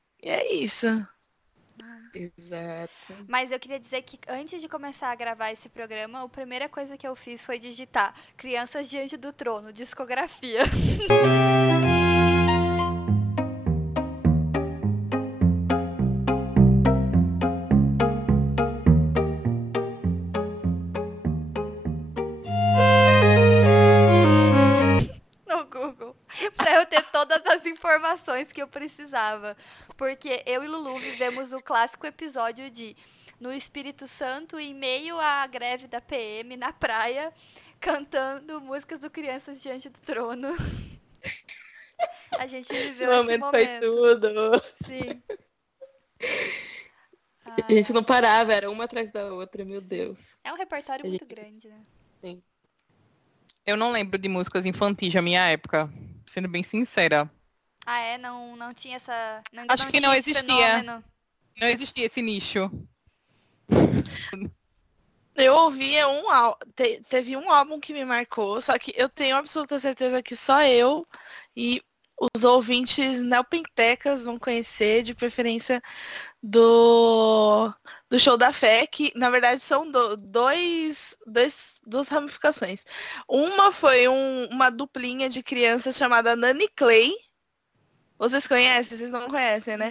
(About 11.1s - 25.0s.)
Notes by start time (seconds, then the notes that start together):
Already playing: C#5
11.10 G#4
11.23 C3 G4 E5 G5
11.69 E4 E5
11.85 F2 F4 F5 G#5
12.48 A#5
12.78 C6
13.08 G#2
13.38 C4 D#4 D#5
13.67 D#2
13.96 C4 D#4 D#5
14.25 D#2
14.54 C#4 G4 D#5
14.83 G#2
15.12 C4 G#4 D#5
15.42 F2
15.70 C4 G#4 F5
15.99 C2
16.27 C4 G#4 F5
16.57 C2
16.85 C4 A#4 E5
17.14 F2
17.42 C4 G#4 F5
17.71 C#2
18.00 A#3 G#4 F5
18.29 C#2
18.58 A#3 G#4 F5
18.87 D#2
19.16 A#3 G4 D#5
19.45 A#2
19.75 A#3 G4 D#5
20.04 F2
20.34 G#3 G#4 C#5
20.64 F2
20.94 G#3 G#4 C#5
21.25 D#2
21.55 G#3 G#4 C5
21.86 D#2
22.16 A#3 G4 A#4
22.47 G#2 F5
22.77 C5
23.06 D#5
23.22 G#4
23.36 A#4
23.65 G#4 C#5 F5
24.10 F4
24.23 D#4 C5 C#5
24.53 C#4
24.81 G2 A#4 D#5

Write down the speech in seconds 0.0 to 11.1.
e é isso. Exato. Mas eu queria dizer que antes de começar a gravar esse programa, a primeira coisa que eu fiz foi digitar Crianças Diante do Trono, discografia.